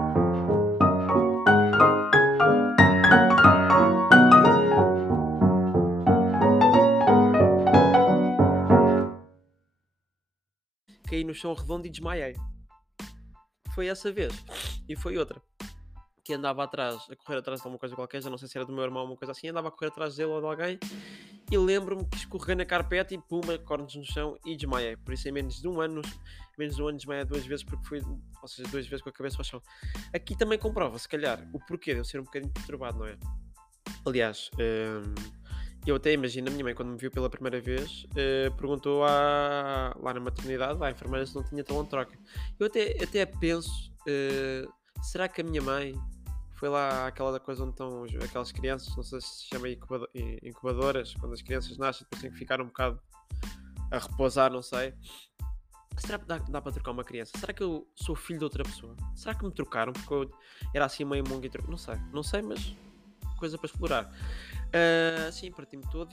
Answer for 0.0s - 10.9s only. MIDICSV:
0, 0, Header, 1, 2, 480
1, 0, Start_track
1, 0, Key_signature, 6, "major"
1, 0, Tempo, 329489
1, 1180, Time_signature, 4, 2, 24, 8
1, 15844, End_track
2, 0, Start_track
2, 0, Title_t, "Upright piano"
2, 0, Program_c, 0, 0
2, 0, Note_on_c, 0, 73, 50
2, 0, Note_on_c, 0, 82, 55
2, 0, Note_on_c, 0, 85, 77
2, 222, Note_on_c, 0, 41, 60
2, 223, Note_on_c, 0, 53, 71
2, 461, Control_c, 0, 64, 127
2, 581, Note_off_c, 0, 41, 0
2, 582, Note_off_c, 0, 53, 0
2, 658, Note_off_c, 0, 73, 0
2, 658, Note_off_c, 0, 82, 0
2, 703, Note_on_c, 0, 44, 62
2, 706, Note_off_c, 0, 85, 0
2, 711, Note_on_c, 0, 56, 65
2, 722, Control_c, 0, 64, 0
2, 1062, Note_off_c, 0, 44, 0
2, 1067, Note_off_c, 0, 56, 0
2, 1169, Note_on_c, 0, 42, 61
2, 1176, Note_on_c, 0, 87, 70
2, 1194, Note_on_c, 0, 75, 58
2, 1427, Control_c, 0, 64, 127
2, 1544, Note_off_c, 0, 75, 0
2, 1561, Note_off_c, 0, 87, 0
2, 1581, Note_off_c, 0, 42, 0
2, 1584, Note_on_c, 0, 85, 61
2, 1593, Note_on_c, 0, 82, 52
2, 1596, Note_on_c, 0, 73, 50
2, 1666, Note_on_c, 0, 58, 35
2, 1670, Note_on_c, 0, 61, 45
2, 1677, Note_on_c, 0, 66, 43
2, 1679, Control_c, 0, 64, 0
2, 1928, Note_off_c, 0, 58, 0
2, 1931, Note_off_c, 0, 61, 0
2, 1937, Note_off_c, 0, 66, 0
2, 2115, Note_off_c, 0, 82, 0
2, 2117, Note_off_c, 0, 73, 0
2, 2129, Note_on_c, 0, 44, 77
2, 2136, Note_on_c, 0, 90, 88
2, 2150, Note_off_c, 0, 85, 0
2, 2155, Note_on_c, 0, 78, 75
2, 2388, Control_c, 0, 64, 127
2, 2504, Note_off_c, 0, 78, 0
2, 2521, Note_off_c, 0, 90, 0
2, 2521, Note_on_c, 0, 89, 82
2, 2542, Note_off_c, 0, 44, 0
2, 2613, Note_on_c, 0, 56, 45
2, 2618, Note_on_c, 0, 60, 43
2, 2618, Note_on_c, 0, 87, 87
2, 2619, Note_off_c, 0, 89, 0
2, 2623, Note_on_c, 0, 63, 54
2, 2630, Note_on_c, 0, 84, 64
2, 2636, Note_on_c, 0, 75, 64
2, 2639, Control_c, 0, 64, 0
2, 2879, Note_off_c, 0, 56, 0
2, 2882, Note_off_c, 0, 60, 0
2, 2886, Note_off_c, 0, 63, 0
2, 3072, Note_off_c, 0, 84, 0
2, 3075, Note_off_c, 0, 75, 0
2, 3099, Note_off_c, 0, 87, 0
2, 3100, Note_on_c, 0, 92, 96
2, 3107, Note_on_c, 0, 49, 72
2, 3122, Note_on_c, 0, 80, 65
2, 3358, Control_c, 0, 64, 127
2, 3468, Note_off_c, 0, 80, 0
2, 3483, Note_off_c, 0, 92, 0
2, 3492, Note_on_c, 0, 89, 82
2, 3501, Note_on_c, 0, 77, 66
2, 3501, Note_on_c, 0, 86, 67
2, 3512, Note_off_c, 0, 49, 0
2, 3586, Note_on_c, 0, 59, 42
2, 3588, Note_on_c, 0, 56, 48
2, 3592, Note_on_c, 0, 62, 43
2, 3593, Control_c, 0, 64, 0
2, 3848, Note_off_c, 0, 59, 0
2, 3850, Note_off_c, 0, 56, 0
2, 3853, Note_off_c, 0, 62, 0
2, 4029, Note_off_c, 0, 77, 0
2, 4029, Note_off_c, 0, 86, 0
2, 4055, Note_on_c, 0, 42, 83
2, 4055, Note_on_c, 0, 94, 111
2, 4064, Note_off_c, 0, 89, 0
2, 4073, Note_on_c, 0, 82, 88
2, 4317, Control_c, 0, 64, 127
2, 4423, Note_off_c, 0, 82, 0
2, 4427, Note_on_c, 0, 92, 102
2, 4441, Note_off_c, 0, 94, 0
2, 4465, Note_off_c, 0, 42, 0
2, 4528, Note_on_c, 0, 54, 53
2, 4532, Note_off_c, 0, 92, 0
2, 4534, Note_on_c, 0, 90, 99
2, 4540, Note_on_c, 0, 58, 59
2, 4541, Note_on_c, 0, 61, 60
2, 4546, Note_on_c, 0, 78, 88
2, 4554, Control_c, 0, 64, 0
2, 4795, Note_off_c, 0, 54, 0
2, 4804, Note_off_c, 0, 58, 0
2, 4805, Note_off_c, 0, 61, 0
2, 4810, Note_off_c, 0, 78, 0
2, 4813, Note_on_c, 0, 85, 89
2, 4823, Note_off_c, 0, 90, 0
2, 4916, Note_off_c, 0, 85, 0
2, 4922, Note_on_c, 0, 89, 112
2, 5011, Note_on_c, 0, 42, 79
2, 5013, Note_on_c, 0, 87, 99
2, 5019, Note_off_c, 0, 89, 0
2, 5032, Note_on_c, 0, 75, 73
2, 5263, Control_c, 0, 64, 127
2, 5383, Note_off_c, 0, 75, 0
2, 5390, Note_on_c, 0, 85, 92
2, 5400, Note_off_c, 0, 87, 0
2, 5400, Note_on_c, 0, 82, 82
2, 5414, Note_on_c, 0, 73, 69
2, 5423, Note_off_c, 0, 42, 0
2, 5492, Note_on_c, 0, 54, 51
2, 5507, Note_on_c, 0, 58, 58
2, 5508, Note_on_c, 0, 64, 48
2, 5521, Control_c, 0, 64, 0
2, 5758, Note_off_c, 0, 54, 0
2, 5769, Note_off_c, 0, 58, 0
2, 5770, Note_off_c, 0, 64, 0
2, 5937, Note_off_c, 0, 82, 0
2, 5945, Note_off_c, 0, 73, 0
2, 5973, Note_off_c, 0, 85, 0
2, 5980, Note_on_c, 0, 47, 81
2, 5982, Note_on_c, 0, 54, 57
2, 5982, Note_on_c, 0, 59, 49
2, 5996, Note_on_c, 0, 90, 127
2, 6003, Note_on_c, 0, 63, 55
2, 6003, Note_on_c, 0, 78, 85
2, 6231, Control_c, 0, 64, 127
2, 6245, Note_off_c, 0, 54, 0
2, 6245, Note_off_c, 0, 59, 0
2, 6258, Note_off_c, 0, 78, 0
2, 6260, Note_off_c, 0, 63, 0
2, 6274, Note_off_c, 0, 90, 0
2, 6287, Note_on_c, 0, 87, 109
2, 6307, Note_on_c, 0, 75, 76
2, 6388, Note_off_c, 0, 47, 0
2, 6461, Note_on_c, 0, 49, 78
2, 6468, Note_off_c, 0, 75, 0
2, 6470, Note_off_c, 0, 87, 0
2, 6476, Control_c, 0, 64, 0
2, 6476, Note_on_c, 0, 53, 36
2, 6479, Note_on_c, 0, 82, 96
2, 6481, Note_on_c, 0, 56, 49
2, 6493, Note_on_c, 0, 61, 47
2, 6494, Note_on_c, 0, 70, 77
2, 6704, Control_c, 0, 64, 127
2, 6735, Note_off_c, 0, 53, 0
2, 6739, Note_off_c, 0, 56, 0
2, 6747, Note_off_c, 0, 61, 0
2, 6834, Note_off_c, 0, 70, 0
2, 6852, Note_off_c, 0, 82, 0
2, 6868, Note_off_c, 0, 49, 0
2, 6869, Note_on_c, 0, 80, 65
2, 6943, Note_on_c, 0, 42, 51
2, 6952, Note_off_c, 0, 80, 0
2, 6953, Note_on_c, 0, 78, 53
2, 6957, Control_c, 0, 64, 0
2, 6972, Note_on_c, 0, 73, 43
2, 6976, Note_on_c, 0, 66, 55
2, 7191, Control_c, 0, 64, 127
2, 7349, Note_off_c, 0, 42, 0
2, 7427, Note_on_c, 0, 39, 50
2, 7429, Note_on_c, 0, 51, 49
2, 7435, Control_c, 0, 64, 0
2, 7784, Note_off_c, 0, 39, 0
2, 7785, Note_off_c, 0, 51, 0
2, 7880, Note_on_c, 0, 54, 57
2, 7884, Note_on_c, 0, 42, 58
2, 8247, Note_off_c, 0, 54, 0
2, 8249, Note_off_c, 0, 42, 0
2, 8337, Note_off_c, 0, 73, 0
2, 8339, Note_off_c, 0, 66, 0
2, 8365, Note_on_c, 0, 41, 54
2, 8373, Note_on_c, 0, 53, 53
2, 8385, Note_off_c, 0, 78, 0
2, 8730, Note_off_c, 0, 41, 0
2, 8735, Note_off_c, 0, 53, 0
2, 8836, Note_on_c, 0, 78, 71
2, 8840, Note_on_c, 0, 42, 59
2, 8863, Note_on_c, 0, 70, 53
2, 8869, Note_on_c, 0, 58, 54
2, 9115, Control_c, 0, 64, 127
2, 9217, Note_off_c, 0, 70, 0
2, 9230, Note_off_c, 0, 78, 0
2, 9231, Note_off_c, 0, 42, 0
2, 9232, Note_on_c, 0, 80, 64
2, 9249, Note_off_c, 0, 58, 0
2, 9331, Note_on_c, 0, 44, 60
2, 9333, Note_off_c, 0, 80, 0
2, 9344, Note_on_c, 0, 82, 72
2, 9350, Control_c, 0, 64, 0
2, 9354, Note_on_c, 0, 73, 68
2, 9356, Note_on_c, 0, 59, 57
2, 9613, Note_off_c, 0, 73, 0
2, 9628, Note_off_c, 0, 82, 0
2, 9632, Note_on_c, 0, 81, 95
2, 9647, Note_on_c, 0, 71, 54
2, 9718, Note_off_c, 0, 44, 0
2, 9733, Note_off_c, 0, 59, 0
2, 9798, Note_on_c, 0, 46, 57
2, 9812, Note_on_c, 0, 82, 95
2, 9816, Note_off_c, 0, 71, 0
2, 9821, Note_off_c, 0, 81, 0
2, 9826, Note_on_c, 0, 73, 72
2, 9834, Note_on_c, 0, 61, 70
2, 10179, Note_off_c, 0, 73, 0
2, 10190, Note_off_c, 0, 46, 0
2, 10198, Note_off_c, 0, 82, 0
2, 10209, Note_on_c, 0, 80, 75
2, 10212, Note_off_c, 0, 61, 0
2, 10300, Note_on_c, 0, 44, 74
2, 10302, Note_off_c, 0, 80, 0
2, 10303, Note_on_c, 0, 78, 83
2, 10321, Note_on_c, 0, 59, 65
2, 10321, Note_on_c, 0, 70, 56
2, 10667, Note_off_c, 0, 70, 0
2, 10683, Note_off_c, 0, 44, 0
2, 10684, Note_off_c, 0, 78, 0
2, 10693, Note_on_c, 0, 75, 79
2, 10696, Note_off_c, 0, 59, 0
2, 10765, Note_on_c, 0, 30, 55
2, 10769, Note_on_c, 0, 42, 51
2, 10778, Note_on_c, 0, 74, 59
2, 10784, Note_off_c, 0, 75, 0
2, 10784, Note_on_c, 0, 66, 51
2, 11017, Control_c, 0, 64, 127
2, 11138, Note_off_c, 0, 66, 0
2, 11154, Note_off_c, 0, 30, 0
2, 11157, Note_off_c, 0, 42, 0
2, 11162, Note_off_c, 0, 74, 0
2, 11168, Note_on_c, 0, 78, 82
2, 11258, Note_on_c, 0, 30, 65
2, 11261, Note_on_c, 0, 42, 63
2, 11262, Note_off_c, 0, 78, 0
2, 11277, Note_on_c, 0, 80, 105
2, 11280, Control_c, 0, 64, 0
2, 11288, Note_on_c, 0, 71, 71
2, 11541, Note_off_c, 0, 71, 0
2, 11554, Note_off_c, 0, 80, 0
2, 11565, Note_on_c, 0, 78, 90
2, 11580, Note_on_c, 0, 71, 68
2, 11643, Note_off_c, 0, 30, 0
2, 11644, Note_off_c, 0, 42, 0
2, 11752, Note_on_c, 0, 62, 47
2, 11763, Note_on_c, 0, 59, 44
2, 11764, Note_on_c, 0, 54, 50
2, 12013, Note_off_c, 0, 62, 0
2, 12020, Note_off_c, 0, 59, 0
2, 12021, Note_off_c, 0, 54, 0
2, 12216, Note_on_c, 0, 42, 55
2, 12220, Note_on_c, 0, 30, 72
2, 12465, Note_off_c, 0, 71, 0
2, 12516, Note_off_c, 0, 78, 0
2, 12601, Note_off_c, 0, 42, 0
2, 12604, Note_off_c, 0, 30, 0
2, 12669, Note_on_c, 0, 42, 70
2, 12677, Note_on_c, 0, 49, 60
2, 12677, Note_on_c, 0, 58, 55
2, 12687, Note_on_c, 0, 61, 65
2, 12689, Note_on_c, 0, 66, 53
2, 12691, Note_on_c, 0, 70, 67
2, 12706, Note_on_c, 0, 78, 53
2, 12882, Control_c, 0, 64, 127
2, 12986, Note_off_c, 0, 42, 0
2, 12990, Note_off_c, 0, 49, 0
2, 12990, Note_off_c, 0, 58, 0
2, 12996, Note_off_c, 0, 61, 0
2, 12996, Note_off_c, 0, 66, 0
2, 12998, Note_off_c, 0, 70, 0
2, 13006, Note_off_c, 0, 78, 0
2, 13064, Control_c, 0, 64, 0
2, 15844, End_track
0, 0, End_of_file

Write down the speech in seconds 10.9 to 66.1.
caí no chão redondo e desmaiei. Foi essa vez e foi outra que andava atrás, a correr atrás de alguma coisa qualquer, já não sei se era do meu irmão ou uma coisa assim, andava a correr atrás dele ou de alguém e lembro-me que escorreguei na carpete e puma, cornos no chão e desmaiei. Por isso em menos de um ano, menos de um ano desmaiei duas vezes porque fui, ou seja, duas vezes com a cabeça ao chão. Aqui também comprova, se calhar, o porquê de eu ser um bocadinho perturbado, não é? Aliás, hum, eu até imagino a minha mãe quando me viu pela primeira vez, uh, perguntou à, lá na maternidade, à enfermeira se não tinha talão de troca. Eu até, até penso, uh, será que a minha mãe foi lá aquela coisa onde estão aquelas crianças, não sei se se chama incubadoras, quando as crianças nascem depois têm que ficar um bocado a repousar, não sei. Será que dá, dá para trocar uma criança? Será que eu sou filho de outra pessoa? Será que me trocaram porque eu era assim meio mongo e Não sei, não sei, mas coisa para explorar. Uh, sim, parti-me todo.